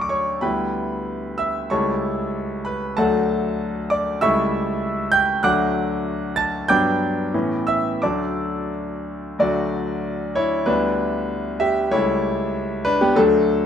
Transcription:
Already playing: D2 F#3 A3 D4 D5 A5 C#6 E6
0.00 D6
0.09 C#5 C#6
0.41 D2 G3 B3 E4 B4 G5 B5
1.38 E5 E6
1.70 C#2 G3 A3 E4 C#5 A5 C#6
2.65 B4 B5
2.97 D2 F#3 A3 D4 A4 F#5 A5
3.90 D5 D6
4.21 C#2 G3 A3 E4 E5 C#6 E6
5.12 G5 G6
5.43 D2 F#3 A3 D4 F#5 D6 F#6
6.36 A5 A6
6.68 G2 F#3 B3 D4 G5 D6 G6
7.34 A2 E3 B3 C#4
7.67 E5 E6
8.02 D2 F#3 A3 D4 D5 A5 D6
9.39 D2 F#3 A3 D4 F#4 D5
10.35 E4 C#5
10.66 D2 G3 B3 D4 E4 B4
11.60 G4 E5
11.91 C#2 G3 A3 E4 C#5
12.85 D4 B4
13.01 B3 G4
13.15 D2 F#3 A3 D4 A4

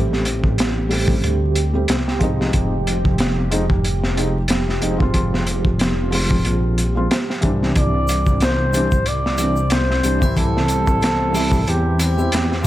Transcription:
Already playing: A1 G3 A3 C4 G4
0.13 snare
0.25 closed hi-hat
0.44 kick
0.58 snare, closed hi-hat
0.89 G3 A3 C4 G4, open hi-hat
1.08 kick
1.24 D2, closed hi-hat
1.55 closed hi-hat
1.73 G3 A3 C4 G4
1.88 C2, snare, closed hi-hat
2.08 snare
2.19 F3 G#3 C4, kick, closed hi-hat
2.23 D#4
2.41 snare
2.53 F1, kick, closed hi-hat
2.87 closed hi-hat
3.05 kick
3.18 snare, closed hi-hat
3.50 F3 G#3 C4 D#4, closed hi-hat
3.70 kick
3.84 closed hi-hat
4.04 snare
4.16 F3 G#3 C4 D#4, closed hi-hat
4.48 snare, closed hi-hat
4.69 snare
4.81 F1 F3 G#3 C4 D#4, closed hi-hat
4.98 F3 G#3 C4, kick
5.02 F4
5.14 F1, kick, closed hi-hat
5.34 snare
5.47 closed hi-hat
5.65 kick
5.79 snare, closed hi-hat
6.11 F3 G#3 C4 F4, open hi-hat
6.31 kick
6.45 A#1, closed hi-hat
6.78 closed hi-hat
6.95 F3 G#3 C4 F4
7.11 snare, closed hi-hat
7.30 snare
7.41 C2 E3 G3 C4 D4, kick, closed hi-hat
7.63 snare
7.75 C2 C4 C5 D5, kick, closed hi-hat, shaker
8.08 closed hi-hat, shaker
8.26 kick, shaker
8.40 C5, snare, closed hi-hat, shaker
8.73 E3 G3 C4 D4, closed hi-hat, shaker
8.91 kick, shaker
9.06 D5, closed hi-hat, shaker
9.26 snare
9.38 E3 G3 C4 D4, closed hi-hat, shaker
9.56 shaker
9.70 C5, snare, closed hi-hat, shaker
9.91 snare
10.03 C2 E3 G3 C4 D4, closed hi-hat, shaker
10.20 E3 G3 C4, kick, triangle, shaker
10.25 E4
10.36 C2 A4, kick, closed hi-hat, shaker
10.57 snare
10.68 closed hi-hat, shaker
10.87 kick, shaker
11.02 snare, closed hi-hat, shaker
11.33 E3 G3 C4, open hi-hat, shaker
11.37 E4
11.52 kick, shaker
11.67 E2 G4, closed hi-hat, shaker
11.99 G4, closed hi-hat, triangle, shaker
12.17 E3 G3 C4 E4, shaker
12.32 E2, snare, closed hi-hat, shaker
12.52 snare
12.62 F3

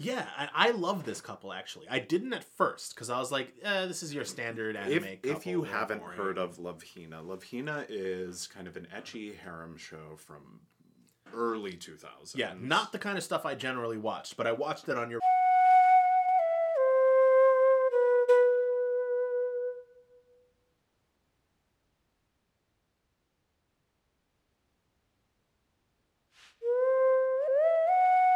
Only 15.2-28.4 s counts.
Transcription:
15.21 F#5
16.28 F#5
16.39 E5
16.76 C5
17.91 B4
18.28 B4
26.63 B4
26.82 C5
27.48 E5
27.88 F#5

